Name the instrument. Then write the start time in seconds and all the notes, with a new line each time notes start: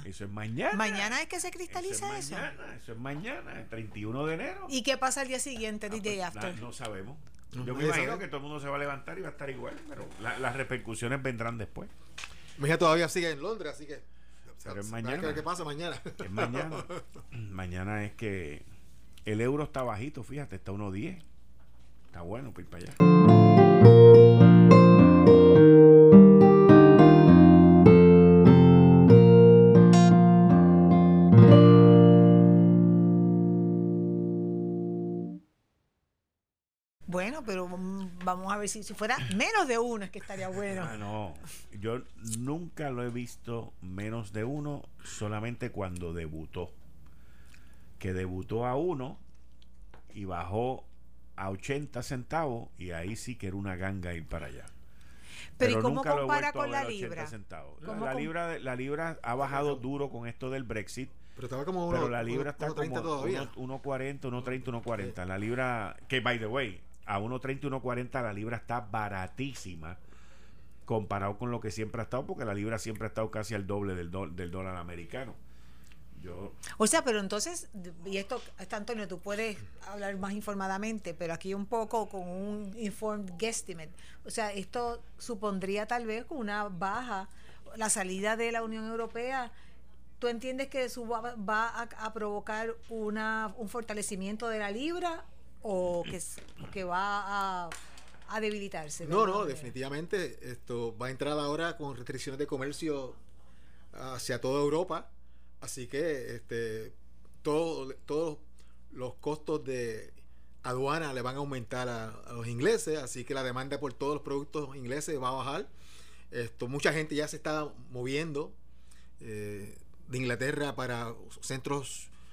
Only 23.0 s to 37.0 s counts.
steel-string acoustic guitar
Already playing: D3 F3 F4 A4 C5
23.24 A2
23.28 F4
23.57 G4
23.81 A#2 A#4
24.14 A#4
24.40 F3 D4
24.71 C5
24.98 F2 D4
25.27 A#4
25.55 D#3
26.12 G3
26.41 G4
26.69 D3 D#4
26.98 D#3 F4
27.27 F2 D#4
27.86 F3 A4
28.45 C3 A4
29.08 A#2 A#4
29.75 F3 D4
29.93 F4
30.11 F4
30.49 F2 D4
30.91 F4
31.32 A#2
31.38 F3
31.42 A#3
31.48 D4 D5